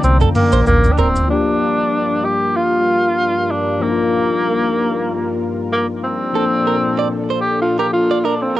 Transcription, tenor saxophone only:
0.04 C4
0.35 A#3
0.67 A#3
0.92 D4
0.98 C4
1.30 D4
2.25 G4
2.56 F4
3.51 D4
3.82 A#3
5.72 A#3
6.04 C4
7.40 G4
7.62 F4
7.79 G4
7.93 F4
8.25 D4
8.42 C4

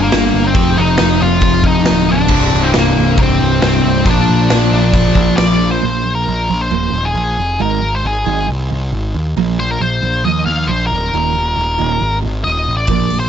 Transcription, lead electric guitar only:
0.03 A#3 A#4
0.47 C4 C5
0.78 D#4 D#5
1.22 F4 F5
1.66 D#4 D#5
2.12 D4 D5
2.63 C4 C5
2.79 A#3 A#4
3.21 C4 C5
3.63 C4 C5
4.10 D4 D5
5.37 D5
5.71 C5
6.15 A#4
6.61 C5
7.05 G#4
7.62 A#4
7.95 C5
8.07 G#4
9.60 C5
9.71 A#4
9.81 C5
10.25 D#5
10.46 F5
10.68 C5
10.87 A#4
12.44 D#5
12.77 D5
13.20 C5

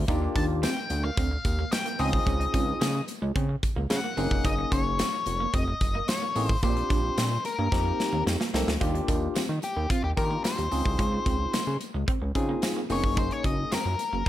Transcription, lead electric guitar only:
0.36 A5
0.64 G5
1.05 F5
1.73 G5
2.00 D#5
3.91 F#5
4.45 D#5
4.73 C#5
5.55 D#5
6.09 C#5
6.46 C5
6.64 C5
7.45 A#4
9.64 G4
9.91 F4
10.04 G4
10.17 A#4
10.44 C5
12.92 C#5
13.18 C5
13.32 C#5
13.45 D#5
13.72 A#4

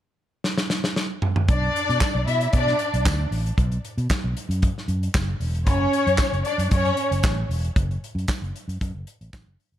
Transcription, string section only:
1.49 D4 D5
2.27 E4 E5
2.54 D4 D5
5.66 C#4 C#5
6.45 D4 D5
6.71 C#4 C#5

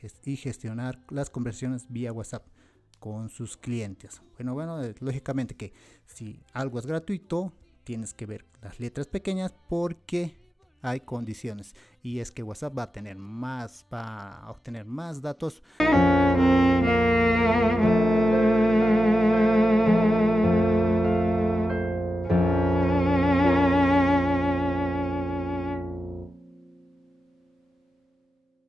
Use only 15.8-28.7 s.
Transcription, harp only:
Already playing: A#1 A#4 F5
15.94 F2
16.39 A#4
16.87 F5
17.35 A#4
17.83 A#1
18.32 C5
18.82 F5
19.33 C5
19.86 A#1
20.43 F2
21.04 F5
21.69 C5
22.29 A#1 F2
23.44 F4 A#4 C#5

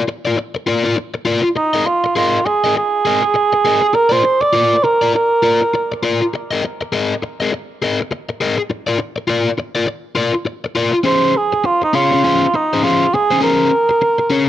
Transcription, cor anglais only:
1.56 D#4
1.86 F4
2.16 F4
2.46 G#4
2.77 G#4
3.94 A#4
4.12 C5
4.41 D5
4.84 A#4
5.15 A#4
11.05 C5
11.37 G#4
11.66 F4
11.84 D#4
11.95 F4
12.55 D#4
12.84 F4
13.14 G#4
13.43 A#4

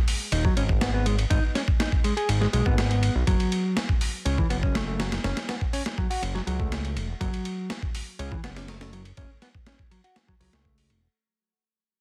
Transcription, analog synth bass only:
0.32 D#1
0.57 G#1
1.30 G#1
2.29 G#1
2.53 B1
2.66 G#1
3.15 B1
3.27 F#1
4.26 C#2
4.50 F#1
5.24 F#1
6.22 F#1
6.47 C#2
6.96 E1
7.21 F#1
8.19 C#2
8.43 F#1
9.17 F#1
10.40 C#2
10.53 C#2
10.90 E1

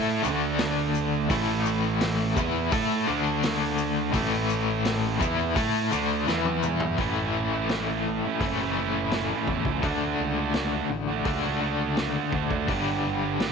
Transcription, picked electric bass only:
Already playing: A2
0.25 D2
1.30 A1
2.36 E2
2.72 A2
3.09 D2
4.14 A1
5.20 E2
5.56 A2
5.94 D2
6.28 E2
6.99 A1
8.40 F#1
9.48 E2
9.65 C#2
9.83 D2
10.20 C#2
10.90 A1
11.25 C#2
12.33 D2
12.50 D2
12.69 G1

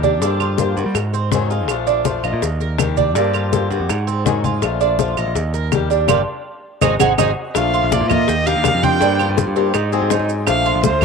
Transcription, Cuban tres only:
0.03 D4
0.22 D4
0.40 F4
0.77 F#4
1.14 C4
1.32 F#4
1.50 F4
1.87 D4
2.05 F4
2.24 D#5
2.60 A#4
2.97 D4
3.15 D4
3.33 F4
3.70 F#4
4.07 C4
4.26 F#4
4.44 F4
4.81 D4
4.99 F4
5.17 D#5
5.54 A#4
5.90 D4
6.08 D4 F4 G4
6.81 D#4 F#4 G#4
7.00 D#4 F#4 G#4
7.18 D#4 F#4 G#4
7.74 F4
8.10 A#4
8.28 G4
8.47 A#4
8.84 F4
9.02 D4
9.20 F4
9.56 C4
9.75 D#4
9.93 C4
10.11 D#4
10.66 F4

